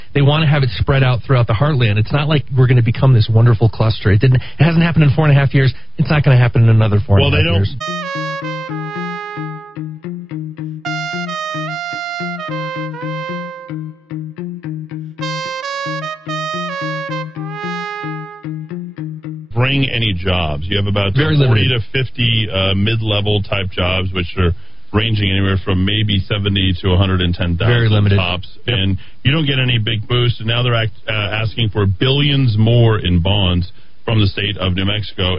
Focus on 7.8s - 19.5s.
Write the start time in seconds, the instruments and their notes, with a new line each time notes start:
Already playing: trumpet D#5
7.88 clean electric guitar F3
8.03 trumpet C#5
8.15 clean electric guitar D#3
8.42 clean electric guitar D#3, trumpet C5
8.69 clean electric guitar D#3, trumpet G#4
8.96 clean electric guitar F3
9.37 clean electric guitar D#3
9.77 clean electric guitar D#3
10.04 clean electric guitar F3
10.31 clean electric guitar D#3
10.58 clean electric guitar D#3
10.85 clean electric guitar D#3, trumpet F5
11.13 clean electric guitar F3
11.27 trumpet D#5
11.54 clean electric guitar D#3
11.68 trumpet F5
11.93 muted clean electric guitar stroke
12.20 clean electric guitar F3
12.38 trumpet D#5
12.48 clean electric guitar D#3, trumpet C5
12.76 clean electric guitar D#3
12.94 trumpet C5
13.02 clean electric guitar D#3
13.29 clean electric guitar F3
13.70 clean electric guitar D#3
14.11 clean electric guitar D#3
14.38 clean electric guitar F3
14.64 clean electric guitar D#3
14.91 clean electric guitar D#3
15.19 clean electric guitar D#3, trumpet C5
15.46 muted clean electric guitar stroke
15.63 trumpet C#5
15.86 clean electric guitar D#3
16.02 trumpet D#5
16.27 clean electric guitar D#3, trumpet D#5
16.54 clean electric guitar F3
16.69 trumpet C#5
16.81 clean electric guitar D#3
17.09 clean electric guitar D#3, trumpet C5
17.36 clean electric guitar D#3, trumpet G#4
17.63 clean electric guitar F3
18.03 clean electric guitar D#3
18.44 clean electric guitar D#3
18.71 clean electric guitar F3
18.98 clean electric guitar D#3
19.24 clean electric guitar D#3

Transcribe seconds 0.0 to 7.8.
They want to have it spread out throughout the heartland. It's not like we're going to become this wonderful cluster. It didn't. It hasn't happened in four and a half years. It's not going to happen in another four. Well, and a they don't years.